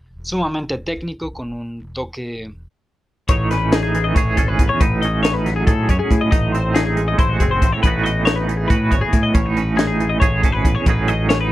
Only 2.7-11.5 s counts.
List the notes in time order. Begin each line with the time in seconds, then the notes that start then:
3.29 A1 A2 D#4 C#5, kick, closed hi-hat
3.51 C#4 B4, snare, closed hi-hat
3.72 D#4 G#4, snare, closed hi-hat
3.83 G#4
3.95 E3, closed hi-hat
4.04 D#5
4.15 A1 G#4 C#5, kick, closed hi-hat
4.37 G#1 C#4 A4, kick, closed hi-hat
4.48 B4
4.59 A1 E2, kick, closed hi-hat
4.69 C#5
4.80 A1 A2 D#4 B4, kick, closed hi-hat
5.02 C#4 D#5, closed hi-hat
5.23 D#4 C#5, snare, closed hi-hat
5.34 B4
5.46 F#3, snare, closed hi-hat
5.56 G#4
5.67 A2 G#4 A4, kick, closed hi-hat
5.89 F#2 C#4 C#5, kick, closed hi-hat
5.99 G#4
6.11 A2, kick, closed hi-hat
6.21 D#5
6.31 A1 A2 D#4 D#5, kick, closed hi-hat
6.52 C4 C5, closed hi-hat
6.74 D#4 G#4, snare, closed hi-hat
6.86 G#4
6.97 G#3, closed hi-hat
7.08 D#5
7.18 A1 E4 C5, kick, closed hi-hat
7.29 F#4
7.40 F#1 C4 G#4, kick, closed hi-hat
7.51 C5
7.62 A1 A2, kick, closed hi-hat
7.73 C#5
7.83 A1 A2 E3 B3 D#4 B4, kick, closed hi-hat
7.88 F#4
8.04 B3 D#5, closed hi-hat
8.25 D#4 C#5, snare, closed hi-hat
8.36 B4
8.48 E3, closed hi-hat
8.57 G#4
8.68 A2 F#4 B4, kick, closed hi-hat
8.91 G#1 B3 C#5, kick, closed hi-hat
9.01 G#4
9.13 A2, kick, closed hi-hat
9.23 D#5
9.34 A1 A2 C#4 C#5, kick, closed hi-hat
9.46 D#4
9.56 C#4 B4, closed hi-hat
9.77 D#4 G#4, snare, closed hi-hat
9.87 G#4
10.00 E3, closed hi-hat
10.09 D#5
10.20 A1 G#4 C#5, kick, closed hi-hat
10.42 G#1 C#4 A4, kick, closed hi-hat
10.52 B4
10.65 A1 E2, kick, closed hi-hat
10.75 C#5
10.86 A1 A2 F#3 C#4 D#4 G#4 B4, kick, closed hi-hat
11.08 C#4 D#5, closed hi-hat
11.29 C#4 C#5, snare, closed hi-hat
11.41 D#4 B4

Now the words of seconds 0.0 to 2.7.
sumamente técnico con un toque